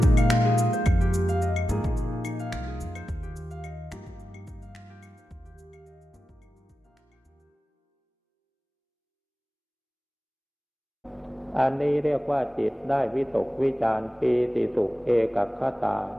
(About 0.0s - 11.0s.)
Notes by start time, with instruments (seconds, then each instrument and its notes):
Already playing: upright bass A#2, felt piano F3 G#3 A#3 D#4, harp F4 G4 C5 D#5 F5
0.02 harp D#4, kick, shaker
0.17 harp F5, claves, shaker
0.30 harp F4, finger snap, shaker
0.45 harp G#4
0.58 shaker
0.73 harp C5, shaker
0.86 upright bass F2, harp F4, kick, claves, shaker
1.01 harp G4, shaker
1.14 shaker
1.28 harp F5, shaker
1.42 harp D#5, shaker
1.56 claves
1.69 upright bass G#2, felt piano F3 A#3 D#4 G#4, shaker
1.83 upright bass A#2, felt piano F3 A#3 D#4, kick, shaker
1.87 felt piano G#4
1.97 shaker
2.25 harp D#4, claves, shaker
2.40 harp F5, shaker
2.52 upright bass C2, harp F4, finger snap, shaker
2.67 harp G#4
2.80 upright bass F2, shaker
2.95 harp C5, claves, shaker
3.08 upright bass D#2, kick, shaker
3.23 harp G4, shaker
3.36 shaker
3.51 harp F5, shaker
3.64 harp D#5, claves, shaker
3.91 upright bass G2, felt piano F3 A#3 D#4 G4, finger snap, shaker
4.05 upright bass G2, felt piano F3 A#3 D#4, kick, shaker
4.09 felt piano G4
4.20 shaker
4.34 claves
4.47 harp D#4, kick, shaker
4.62 harp F5, shaker
4.75 harp F4, finger snap, shaker
4.90 harp G4
5.03 claves, shaker
5.17 harp C5, shaker
5.30 upright bass D#2, harp F4, kick, shaker
5.45 harp G4, shaker
5.58 shaker
5.73 harp F5, claves, shaker
5.86 harp D#5, shaker
6.01 shaker
6.13 upright bass G2, felt piano F3 A#3 D#4 G4, shaker
6.28 upright bass G2, felt piano F3 A#3 D#4 G4, kick, shaker
6.42 claves, shaker
6.57 shaker
6.69 upright bass A#1, harp D#4, kick, shaker
6.83 felt piano F3 A#3 D#4 G4, harp F5, shaker
6.97 harp F4, finger snap, shaker
7.12 harp G4, claves
7.24 upright bass D#2, felt piano F3 A#3 D#4 G4, shaker
7.39 harp C5, shaker